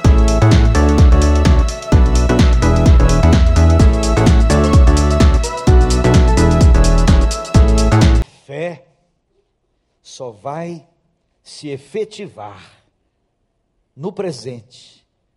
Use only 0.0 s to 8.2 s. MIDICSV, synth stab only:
0, 0, Header, 1, 2, 480
1, 0, Start_track
1, 0, Key_signature, 3, "major"
1, 0, Tempo, 468750
1, 46, Time_signature, 4, 2, 24, 8
1, 8418, End_track
2, 0, Start_track
2, 0, Title_t, "Synth stab"
2, 0, Program_c, 0, 62
2, 44, Note_on_c, 0, 57, 79
2, 44, Note_on_c, 0, 64, 76
2, 44, Note_on_c, 0, 68, 71
2, 44, Note_on_c, 0, 69, 76
2, 44, Note_on_c, 0, 73, 76
2, 44, Note_on_c, 0, 76, 93
2, 392, Note_off_c, 0, 57, 0
2, 392, Note_off_c, 0, 64, 0
2, 392, Note_off_c, 0, 68, 0
2, 392, Note_off_c, 0, 69, 0
2, 392, Note_off_c, 0, 73, 0
2, 392, Note_off_c, 0, 76, 0
2, 426, Note_on_c, 0, 57, 93
2, 426, Note_on_c, 0, 64, 83
2, 426, Note_on_c, 0, 68, 87
2, 426, Note_on_c, 0, 69, 88
2, 426, Note_on_c, 0, 73, 89
2, 426, Note_on_c, 0, 78, 105
2, 672, Note_off_c, 0, 57, 0
2, 672, Note_off_c, 0, 64, 0
2, 672, Note_off_c, 0, 68, 0
2, 672, Note_off_c, 0, 69, 0
2, 672, Note_off_c, 0, 73, 0
2, 672, Note_off_c, 0, 78, 0
2, 764, Note_on_c, 0, 62, 87
2, 764, Note_on_c, 0, 66, 88
2, 764, Note_on_c, 0, 69, 91
2, 764, Note_on_c, 0, 74, 109
2, 765, Note_on_c, 0, 50, 98
2, 765, Note_on_c, 0, 73, 89
2, 1112, Note_off_c, 0, 62, 0
2, 1112, Note_off_c, 0, 66, 0
2, 1112, Note_off_c, 0, 69, 0
2, 1112, Note_off_c, 0, 74, 0
2, 1113, Note_off_c, 0, 50, 0
2, 1113, Note_off_c, 0, 73, 0
2, 1146, Note_on_c, 0, 50, 78
2, 1146, Note_on_c, 0, 62, 73
2, 1146, Note_on_c, 0, 69, 70
2, 1147, Note_on_c, 0, 66, 75
2, 1147, Note_on_c, 0, 73, 74
2, 1147, Note_on_c, 0, 74, 85
2, 1462, Note_off_c, 0, 50, 0
2, 1462, Note_off_c, 0, 62, 0
2, 1462, Note_off_c, 0, 66, 0
2, 1462, Note_off_c, 0, 69, 0
2, 1462, Note_off_c, 0, 73, 0
2, 1462, Note_off_c, 0, 74, 0
2, 1486, Note_on_c, 0, 47, 89
2, 1486, Note_on_c, 0, 62, 87
2, 1486, Note_on_c, 0, 66, 81
2, 1486, Note_on_c, 0, 69, 78
2, 1486, Note_on_c, 0, 73, 86
2, 1486, Note_on_c, 0, 74, 97
2, 1655, Note_off_c, 0, 47, 0
2, 1655, Note_off_c, 0, 62, 0
2, 1655, Note_off_c, 0, 66, 0
2, 1655, Note_off_c, 0, 69, 0
2, 1655, Note_off_c, 0, 73, 0
2, 1655, Note_off_c, 0, 74, 0
2, 1966, Note_on_c, 0, 47, 81
2, 1966, Note_on_c, 0, 62, 74
2, 1966, Note_on_c, 0, 66, 74
2, 1966, Note_on_c, 0, 69, 72
2, 1966, Note_on_c, 0, 71, 73
2, 1966, Note_on_c, 0, 74, 86
2, 2313, Note_off_c, 0, 47, 0
2, 2313, Note_off_c, 0, 62, 0
2, 2313, Note_off_c, 0, 66, 0
2, 2313, Note_off_c, 0, 69, 0
2, 2313, Note_off_c, 0, 71, 0
2, 2313, Note_off_c, 0, 74, 0
2, 2347, Note_on_c, 0, 47, 100
2, 2347, Note_on_c, 0, 62, 86
2, 2347, Note_on_c, 0, 66, 89
2, 2347, Note_on_c, 0, 69, 84
2, 2347, Note_on_c, 0, 71, 85
2, 2347, Note_on_c, 0, 76, 104
2, 2592, Note_off_c, 0, 47, 0
2, 2592, Note_off_c, 0, 62, 0
2, 2592, Note_off_c, 0, 66, 0
2, 2592, Note_off_c, 0, 69, 0
2, 2592, Note_off_c, 0, 71, 0
2, 2592, Note_off_c, 0, 76, 0
2, 2685, Note_on_c, 0, 62, 85
2, 2685, Note_on_c, 0, 64, 86
2, 2685, Note_on_c, 0, 76, 106
2, 2686, Note_on_c, 0, 52, 101
2, 2686, Note_on_c, 0, 68, 86
2, 2686, Note_on_c, 0, 71, 83
2, 3033, Note_off_c, 0, 52, 0
2, 3033, Note_off_c, 0, 62, 0
2, 3033, Note_off_c, 0, 64, 0
2, 3033, Note_off_c, 0, 68, 0
2, 3033, Note_off_c, 0, 71, 0
2, 3033, Note_off_c, 0, 76, 0
2, 3067, Note_on_c, 0, 52, 78
2, 3067, Note_on_c, 0, 62, 70
2, 3067, Note_on_c, 0, 64, 69
2, 3067, Note_on_c, 0, 68, 70
2, 3067, Note_on_c, 0, 71, 73
2, 3067, Note_on_c, 0, 73, 86
2, 3279, Note_off_c, 0, 52, 0
2, 3279, Note_off_c, 0, 62, 0
2, 3279, Note_off_c, 0, 64, 0
2, 3279, Note_off_c, 0, 68, 0
2, 3279, Note_off_c, 0, 71, 0
2, 3279, Note_off_c, 0, 73, 0
2, 3307, Note_on_c, 0, 52, 101
2, 3307, Note_on_c, 0, 62, 91
2, 3307, Note_on_c, 0, 64, 94
2, 3307, Note_on_c, 0, 68, 88
2, 3307, Note_on_c, 0, 71, 88
2, 3307, Note_on_c, 0, 78, 113
2, 3445, Note_off_c, 0, 52, 0
2, 3445, Note_off_c, 0, 62, 0
2, 3445, Note_off_c, 0, 64, 0
2, 3446, Note_off_c, 0, 68, 0
2, 3446, Note_off_c, 0, 71, 0
2, 3446, Note_off_c, 0, 78, 0
2, 3645, Note_on_c, 0, 62, 71
2, 3645, Note_on_c, 0, 64, 66
2, 3645, Note_on_c, 0, 68, 69
2, 3645, Note_on_c, 0, 71, 69
2, 3646, Note_on_c, 0, 76, 80
2, 3862, Note_off_c, 0, 62, 0
2, 3862, Note_off_c, 0, 64, 0
2, 3862, Note_off_c, 0, 68, 0
2, 3862, Note_off_c, 0, 71, 0
2, 3862, Note_off_c, 0, 76, 0
2, 3885, Note_on_c, 0, 57, 82
2, 3886, Note_on_c, 0, 64, 77
2, 3886, Note_on_c, 0, 68, 74
2, 3886, Note_on_c, 0, 69, 74
2, 3886, Note_on_c, 0, 73, 74
2, 3886, Note_on_c, 0, 76, 92
2, 4233, Note_off_c, 0, 57, 0
2, 4233, Note_off_c, 0, 64, 0
2, 4233, Note_off_c, 0, 68, 0
2, 4233, Note_off_c, 0, 69, 0
2, 4233, Note_off_c, 0, 73, 0
2, 4233, Note_off_c, 0, 76, 0
2, 4266, Note_on_c, 0, 57, 94
2, 4266, Note_on_c, 0, 64, 88
2, 4266, Note_on_c, 0, 68, 84
2, 4266, Note_on_c, 0, 69, 84
2, 4266, Note_on_c, 0, 73, 88
2, 4266, Note_on_c, 0, 78, 103
2, 4512, Note_off_c, 0, 57, 0
2, 4512, Note_off_c, 0, 64, 0
2, 4512, Note_off_c, 0, 68, 0
2, 4512, Note_off_c, 0, 69, 0
2, 4512, Note_off_c, 0, 73, 0
2, 4512, Note_off_c, 0, 78, 0
2, 4605, Note_on_c, 0, 66, 89
2, 4605, Note_on_c, 0, 69, 88
2, 4605, Note_on_c, 0, 74, 108
2, 4606, Note_on_c, 0, 50, 96
2, 4606, Note_on_c, 0, 62, 91
2, 4606, Note_on_c, 0, 73, 88
2, 4953, Note_off_c, 0, 50, 0
2, 4953, Note_off_c, 0, 62, 0
2, 4953, Note_off_c, 0, 66, 0
2, 4953, Note_off_c, 0, 69, 0
2, 4953, Note_off_c, 0, 73, 0
2, 4953, Note_off_c, 0, 74, 0
2, 4986, Note_on_c, 0, 50, 79
2, 4986, Note_on_c, 0, 73, 72
2, 4986, Note_on_c, 0, 74, 88
2, 4987, Note_on_c, 0, 62, 70
2, 4987, Note_on_c, 0, 66, 74
2, 4987, Note_on_c, 0, 69, 71
2, 5302, Note_off_c, 0, 50, 0
2, 5302, Note_off_c, 0, 62, 0
2, 5302, Note_off_c, 0, 66, 0
2, 5302, Note_off_c, 0, 69, 0
2, 5302, Note_off_c, 0, 73, 0
2, 5302, Note_off_c, 0, 74, 0
2, 5325, Note_on_c, 0, 47, 88
2, 5325, Note_on_c, 0, 62, 82
2, 5325, Note_on_c, 0, 66, 78
2, 5325, Note_on_c, 0, 69, 87
2, 5325, Note_on_c, 0, 74, 100
2, 5326, Note_on_c, 0, 73, 79
2, 5495, Note_off_c, 0, 47, 0
2, 5495, Note_off_c, 0, 62, 0
2, 5495, Note_off_c, 0, 66, 0
2, 5495, Note_off_c, 0, 69, 0
2, 5495, Note_off_c, 0, 73, 0
2, 5495, Note_off_c, 0, 74, 0
2, 5806, Note_on_c, 0, 47, 82
2, 5806, Note_on_c, 0, 62, 74
2, 5806, Note_on_c, 0, 66, 74
2, 5806, Note_on_c, 0, 69, 71
2, 5806, Note_on_c, 0, 71, 72
2, 5806, Note_on_c, 0, 74, 85
2, 6153, Note_off_c, 0, 47, 0
2, 6153, Note_off_c, 0, 62, 0
2, 6153, Note_off_c, 0, 66, 0
2, 6153, Note_off_c, 0, 69, 0
2, 6153, Note_off_c, 0, 71, 0
2, 6154, Note_off_c, 0, 74, 0
2, 6186, Note_on_c, 0, 47, 96
2, 6187, Note_on_c, 0, 62, 87
2, 6187, Note_on_c, 0, 66, 91
2, 6187, Note_on_c, 0, 69, 88
2, 6187, Note_on_c, 0, 71, 87
2, 6187, Note_on_c, 0, 76, 106
2, 6432, Note_off_c, 0, 47, 0
2, 6432, Note_off_c, 0, 62, 0
2, 6432, Note_off_c, 0, 66, 0
2, 6432, Note_off_c, 0, 69, 0
2, 6432, Note_off_c, 0, 71, 0
2, 6432, Note_off_c, 0, 76, 0
2, 6525, Note_on_c, 0, 52, 96
2, 6525, Note_on_c, 0, 62, 91
2, 6525, Note_on_c, 0, 64, 88
2, 6525, Note_on_c, 0, 68, 88
2, 6525, Note_on_c, 0, 71, 87
2, 6525, Note_on_c, 0, 76, 111
2, 6873, Note_off_c, 0, 52, 0
2, 6873, Note_off_c, 0, 62, 0
2, 6873, Note_off_c, 0, 64, 0
2, 6873, Note_off_c, 0, 68, 0
2, 6873, Note_off_c, 0, 71, 0
2, 6873, Note_off_c, 0, 76, 0
2, 6907, Note_on_c, 0, 52, 78
2, 6907, Note_on_c, 0, 62, 73
2, 6907, Note_on_c, 0, 64, 75
2, 6907, Note_on_c, 0, 68, 70
2, 6907, Note_on_c, 0, 71, 69
2, 6907, Note_on_c, 0, 73, 84
2, 7222, Note_off_c, 0, 52, 0
2, 7222, Note_off_c, 0, 62, 0
2, 7222, Note_off_c, 0, 64, 0
2, 7222, Note_off_c, 0, 68, 0
2, 7222, Note_off_c, 0, 71, 0
2, 7222, Note_off_c, 0, 73, 0
2, 7246, Note_on_c, 0, 52, 88
2, 7246, Note_on_c, 0, 62, 84
2, 7246, Note_on_c, 0, 64, 85
2, 7246, Note_on_c, 0, 68, 84
2, 7246, Note_on_c, 0, 71, 81
2, 7246, Note_on_c, 0, 73, 96
2, 7415, Note_off_c, 0, 52, 0
2, 7415, Note_off_c, 0, 62, 0
2, 7415, Note_off_c, 0, 64, 0
2, 7415, Note_off_c, 0, 68, 0
2, 7415, Note_off_c, 0, 71, 0
2, 7415, Note_off_c, 0, 73, 0
2, 7725, Note_on_c, 0, 57, 81
2, 7725, Note_on_c, 0, 64, 73
2, 7725, Note_on_c, 0, 68, 76
2, 7725, Note_on_c, 0, 69, 78
2, 7725, Note_on_c, 0, 73, 72
2, 7725, Note_on_c, 0, 76, 92
2, 8072, Note_off_c, 0, 76, 0
2, 8073, Note_off_c, 0, 57, 0
2, 8073, Note_off_c, 0, 64, 0
2, 8073, Note_off_c, 0, 68, 0
2, 8073, Note_off_c, 0, 69, 0
2, 8073, Note_off_c, 0, 73, 0
2, 8106, Note_on_c, 0, 57, 95
2, 8106, Note_on_c, 0, 64, 83
2, 8106, Note_on_c, 0, 68, 87
2, 8106, Note_on_c, 0, 69, 85
2, 8106, Note_on_c, 0, 73, 89
2, 8106, Note_on_c, 0, 78, 103
2, 8352, Note_off_c, 0, 57, 0
2, 8352, Note_off_c, 0, 64, 0
2, 8352, Note_off_c, 0, 68, 0
2, 8352, Note_off_c, 0, 69, 0
2, 8352, Note_off_c, 0, 73, 0
2, 8352, Note_off_c, 0, 78, 0
2, 8418, End_track
0, 0, End_of_file